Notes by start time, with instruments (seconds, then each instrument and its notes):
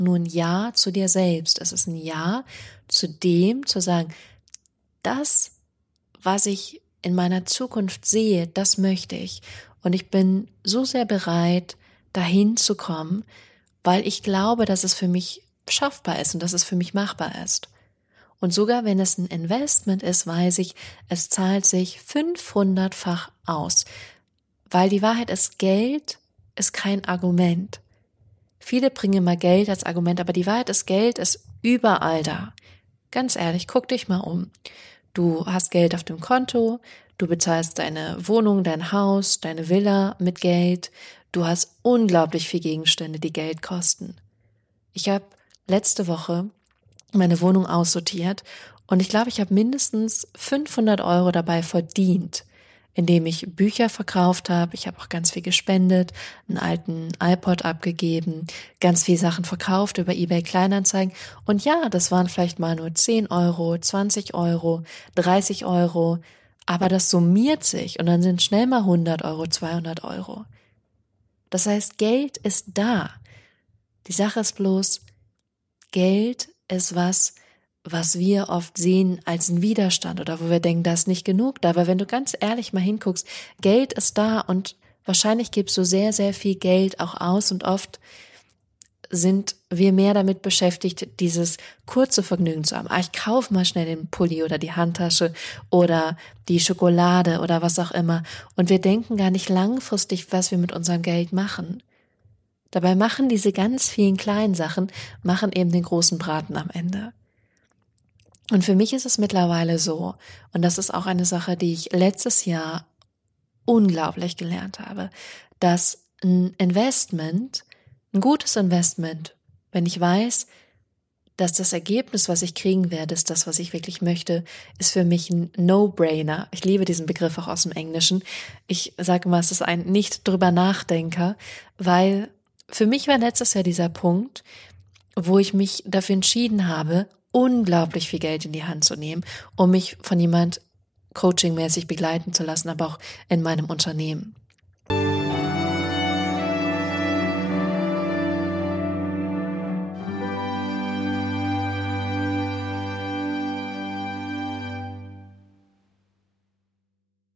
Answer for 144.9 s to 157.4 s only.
Already playing: cello section G2, harp G2 D3 G3 D4 G4 D5, viola section D3 D4, violin section A5
145.05 harp D3
145.31 harp F#2, cello section F#2, viola section E3 D4, violin section F#5
145.57 harp E4
145.83 harp A4
146.10 harp D5
146.37 violin section E5, harp E5
146.65 harp D5
146.92 harp A4
147.21 harp F#3
147.50 harp F#2, violin section D5
147.79 harp E4
148.09 harp A4
148.40 harp D5
148.71 harp E5
149.03 harp D5
149.35 harp A4
149.68 harp F#3
150.00 harp G2, cello section G2, viola section B3 D4, violin section G5
150.07 harp G3
150.14 harp D4
150.21 harp B4
150.28 harp D5
150.35 harp B5